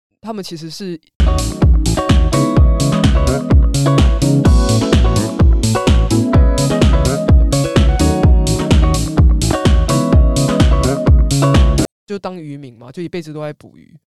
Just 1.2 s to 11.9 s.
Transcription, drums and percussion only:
1.38 open hi-hat
1.62 kick
1.86 open hi-hat
2.09 kick, snare
2.33 open hi-hat
2.57 kick
2.80 open hi-hat
2.92 snare
3.04 kick, snare
3.27 open hi-hat
3.51 kick
3.74 open hi-hat
3.98 kick, snare
4.22 open hi-hat
4.45 kick, crash
4.69 open hi-hat
4.81 snare
4.93 kick, snare
5.16 open hi-hat
5.40 kick
5.63 open hi-hat
5.87 kick, snare
6.11 open hi-hat
6.34 kick
6.58 open hi-hat
6.70 snare
6.82 kick, snare
7.05 open hi-hat
7.29 kick
7.53 open hi-hat
7.76 kick, snare
7.99 open hi-hat
8.23 kick
8.47 open hi-hat
8.59 snare
8.71 kick, snare
8.94 open hi-hat
9.18 kick
9.42 open hi-hat
9.65 kick, snare
9.89 open hi-hat
10.13 kick
10.36 open hi-hat
10.49 snare
10.60 kick, snare
10.83 open hi-hat
11.07 kick
11.31 open hi-hat
11.54 kick, snare
11.78 open hi-hat

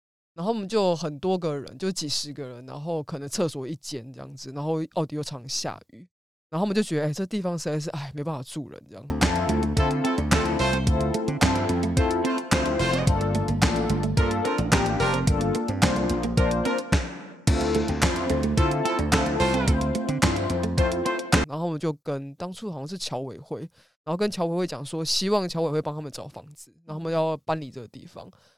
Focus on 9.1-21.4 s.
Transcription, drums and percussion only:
9.22 kick, snare, clap, closed hi-hat
9.36 closed hi-hat
9.49 closed hi-hat
9.63 closed hi-hat
9.77 kick, closed hi-hat
9.91 closed hi-hat
10.05 closed hi-hat
10.18 closed hi-hat
10.32 kick, snare, clap, closed hi-hat
10.46 closed hi-hat
10.59 open hi-hat
10.73 closed hi-hat
10.87 kick, closed hi-hat
11.01 closed hi-hat
11.14 closed hi-hat
11.28 closed hi-hat
11.42 kick, snare, clap, closed hi-hat
11.56 closed hi-hat
11.69 closed hi-hat
11.83 closed hi-hat
11.97 kick, closed hi-hat
12.11 closed hi-hat
12.25 closed hi-hat
12.38 closed hi-hat
12.52 kick, snare, clap, closed hi-hat
12.66 closed hi-hat
12.79 open hi-hat
12.94 closed hi-hat
13.07 kick, closed hi-hat
13.21 closed hi-hat
13.35 closed hi-hat
13.48 closed hi-hat
13.62 kick, snare, clap, closed hi-hat
13.76 closed hi-hat
13.90 closed hi-hat
14.03 closed hi-hat
14.17 kick, closed hi-hat
14.31 closed hi-hat
14.45 closed hi-hat
14.58 closed hi-hat
14.72 kick, snare, clap, closed hi-hat
14.86 closed hi-hat
15.00 open hi-hat
15.14 closed hi-hat
15.27 kick, closed hi-hat
15.41 closed hi-hat
15.55 closed hi-hat
15.68 closed hi-hat
15.82 kick, snare, clap, closed hi-hat
15.96 closed hi-hat
16.10 closed hi-hat
16.23 closed hi-hat
16.37 kick, closed hi-hat
16.51 closed hi-hat
16.65 closed hi-hat
16.78 closed hi-hat
16.92 kick, snare
17.47 kick, closed hi-hat, crash
17.61 closed hi-hat
17.75 closed hi-hat
17.88 closed hi-hat
18.02 kick, snare, clap, closed hi-hat
18.16 closed hi-hat
18.30 closed hi-hat
18.43 closed hi-hat
18.57 kick, closed hi-hat
18.71 closed hi-hat
18.85 closed hi-hat
18.99 closed hi-hat
19.12 kick, snare, clap, closed hi-hat
19.26 closed hi-hat
19.40 open hi-hat
19.54 closed hi-hat
19.68 kick, closed hi-hat
19.81 closed hi-hat
19.95 closed hi-hat
20.09 closed hi-hat
20.23 kick, snare, clap, closed hi-hat
20.36 closed hi-hat
20.50 closed hi-hat
20.63 closed hi-hat
20.78 kick, closed hi-hat
20.92 closed hi-hat
21.06 closed hi-hat
21.19 closed hi-hat
21.33 kick, snare, clap, closed hi-hat

